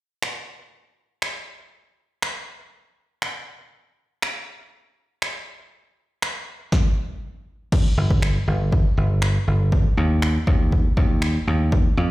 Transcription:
0.23 finger snap loud
1.22 finger snap loud
2.22 finger snap loud
3.22 finger snap loud
4.22 finger snap loud
5.22 finger snap loud
6.22 finger snap loud
6.72 kick loud
6.72 snare medium
7.72 kick loud
7.72 crash medium
7.97 8.37 G1 loud
8.10 kick medium
8.22 finger snap loud
8.47 8.87 G1 medium
8.72 kick medium
8.97 9.37 G1 loud
9.22 finger snap loud
9.47 9.87 G1 medium
9.72 kick loud
9.97 10.37 D#2 loud
10.22 finger snap loud
10.47 10.87 D#2 medium
10.47 kick medium
10.72 kick medium
10.97 11.37 D#2 loud
10.97 kick medium
11.22 finger snap loud
11.47 11.87 D#2 medium
11.72 kick loud
11.97 12.11 F2 loud

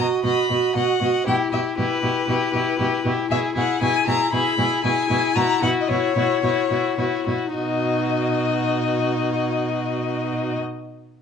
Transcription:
0.00 0.24 F#4 soft
0.00 0.24 D#5 soft
0.24 0.32 B2 soft
0.24 0.50 F#4 soft
0.24 0.50 D#5 soft
0.24 0.75 B5 medium
0.50 0.58 B2 soft
0.50 0.76 F#4 soft
0.50 0.75 D#5 soft
0.75 0.84 B2 soft
0.75 1.01 F#4 soft
0.75 1.01 D#5 soft
0.75 1.26 F#5 medium
1.01 1.09 B2 soft
1.01 1.27 F#4 soft
1.01 1.26 D#5 soft
1.27 1.35 B2 soft
1.27 1.52 E4 soft
1.27 1.52 G4 soft
1.27 1.36 G5 medium
1.52 1.61 B2 soft
1.52 1.77 E4 soft
1.52 1.76 G4 soft
1.52 1.61 E5 soft
1.77 1.86 B2 soft
1.77 2.02 E4 soft
1.77 2.02 G4 soft
1.77 3.02 B4 medium
2.02 2.11 B2 soft
2.02 2.27 E4 soft
2.02 2.27 G4 soft
2.28 2.36 B2 soft
2.28 2.53 E4 soft
2.28 2.52 G4 soft
2.53 2.62 B2 soft
2.53 2.78 E4 soft
2.53 2.78 G4 soft
2.79 2.87 B2 soft
2.79 3.04 E4 soft
2.79 3.04 G4 soft
3.04 3.13 B2 soft
3.04 3.30 E4 soft
3.04 3.29 G4 soft
3.30 3.38 B2 medium
3.30 3.55 E4 soft
3.30 3.54 G#4 soft
3.30 3.39 E5 medium
3.55 3.64 B2 soft
3.55 3.80 E4 soft
3.55 3.80 G#4 soft
3.55 3.82 F#5 medium
3.81 3.90 B2 soft
3.81 4.06 E4 soft
3.81 4.05 G#4 soft
3.81 4.07 G#5 medium
4.06 4.16 B2 soft
4.06 4.31 E4 soft
4.06 4.31 G#4 soft
4.06 4.32 A#5 medium
4.31 4.41 B2 soft
4.31 4.57 E4 soft
4.31 4.57 G#4 soft
4.31 4.83 B5 medium
4.58 4.66 B2 soft
4.58 4.83 E4 soft
4.58 4.83 G#4 soft
4.84 4.92 B2 soft
4.84 5.09 E4 soft
4.84 5.09 G#4 soft
4.84 5.37 G#5 medium
5.09 5.18 B2 soft
5.09 5.35 E4 soft
5.09 5.35 G#4 soft
5.35 5.44 B2 soft
5.35 5.62 E4 soft
5.35 5.62 F#4 soft
5.35 5.62 A#5 medium
5.62 5.70 B2 soft
5.62 5.89 E4 soft
5.62 5.89 F#4 soft
5.62 5.70 F#5 medium
5.81 5.89 D#5 soft
5.88 5.97 B2 soft
5.88 6.16 E4 soft
5.88 6.16 F#4 soft
5.88 7.25 C#5 medium
6.16 6.24 B2 soft
6.16 6.43 E4 soft
6.16 6.42 F#4 soft
6.43 6.51 B2 soft
6.43 6.70 E4 soft
6.43 6.70 F#4 soft
6.71 6.79 B2 soft
6.71 6.97 E4 soft
6.71 6.98 F#4 soft
6.98 7.06 B2 soft
6.98 7.25 E4 soft
6.98 7.26 F#4 soft
7.27 7.35 B2 soft
7.27 7.54 E4 soft
7.27 7.54 F#4 soft
7.54 10.58 B2 soft
7.54 10.58 D#4 soft
7.54 10.58 F#4 soft
7.54 10.58 D#5 soft

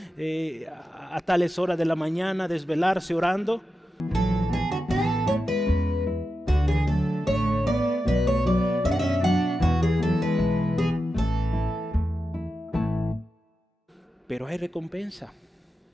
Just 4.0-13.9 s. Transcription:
4.10 4.61 A#1 medium
4.10 4.48 E3 medium
4.10 4.46 F#3 medium
4.15 4.48 A4 medium
4.49 4.67 E3 medium
4.49 4.87 B3 medium
4.49 4.71 G#4 medium
4.69 4.78 D3 medium
4.69 4.77 F#4 medium
4.88 5.40 A1 medium
4.88 5.24 E3 medium
4.88 6.43 B3 medium
4.88 5.27 A4 medium
5.26 5.37 A3 medium
5.26 5.65 E4 soft
5.26 5.33 C#5 medium
5.47 6.03 G#3 medium
5.47 6.03 B4 medium
5.66 6.20 E2 medium
5.66 6.05 C#4 soft
6.07 6.45 E4 soft
6.47 6.99 D2 medium
6.47 7.26 D3 medium
6.47 6.65 D3 medium
6.47 6.66 F#4 medium
6.67 6.85 E3 medium
6.67 6.87 G#4 medium
6.87 7.24 F#3 medium
6.87 7.25 A3 soft
6.87 7.28 A4 medium
7.27 7.79 A1 medium
7.27 7.65 D3 medium
7.27 7.64 A3 medium
7.27 7.66 C#5 medium
7.66 8.05 A3 soft
7.66 8.03 B3 medium
7.66 8.07 D5 medium
8.05 8.57 B1 medium
8.05 9.57 B2 medium
8.05 8.24 F#3 medium
8.05 8.25 B4 medium
8.26 8.44 A3 medium
8.26 8.45 C#5 medium
8.45 8.83 F#3 soft
8.45 8.81 B3 medium
8.45 8.85 D5 medium
8.84 9.35 F#2 medium
8.84 8.90 C#4 medium
8.84 9.21 D4 medium
8.84 8.91 E5 loud
8.91 8.97 D4 medium
8.91 8.98 F#5 medium
8.99 9.22 C#4 medium
8.99 9.22 E5 loud
9.23 9.60 F#3 medium
9.23 9.59 D4 medium
9.23 9.63 F#5 loud
9.60 10.12 E2 medium
9.60 9.80 B2 medium
9.60 11.10 E3 medium
9.60 9.80 F#4 loud
9.81 9.99 E3 medium
9.81 10.00 G#4 medium
9.99 10.19 F#3 medium
9.99 10.37 B3 medium
9.99 10.21 A4 medium
10.21 10.74 G#3 medium
10.21 10.78 B4 medium
10.38 10.88 B1 medium
10.38 10.75 E4 medium
10.77 10.95 E3 medium
10.77 11.13 B3 medium
10.77 10.88 G#4 medium
11.14 11.66 A1 medium
11.14 11.89 E3 medium
11.14 11.92 A3 medium
11.14 11.90 A4 medium
11.53 11.91 E4 soft
11.93 12.46 E2 medium
11.93 12.32 A3 soft
12.34 12.73 E4 soft
12.73 13.10 A1 medium
12.73 13.10 A2 soft
12.73 13.10 E3 soft
12.73 13.10 A3 soft
12.73 13.10 E4 soft
12.73 13.11 C#5 soft
12.73 13.11 A5 medium

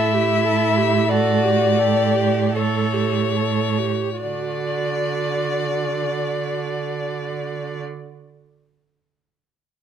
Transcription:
0.00 3.87 A2 medium
0.00 1.12 E4 medium
0.00 0.16 A4 medium
0.00 1.11 E5 medium
0.14 0.46 G4 soft
0.44 0.79 A4 soft
0.77 1.09 G4 soft
1.09 1.81 F#4 medium
1.09 1.45 A4 soft
1.09 2.58 D5 medium
1.44 1.80 G4 soft
1.79 2.56 G4 medium
1.79 2.16 A4 soft
2.15 2.52 G4 soft
2.53 2.94 A4 soft
2.53 3.37 A4 soft
2.53 4.22 C#5 medium
2.93 3.37 G4 soft
3.36 3.80 A4 soft
3.78 4.20 G4 soft
4.21 7.80 D3 soft
4.21 7.79 F#4 soft
4.21 7.79 D5 soft
4.21 7.81 D5 medium

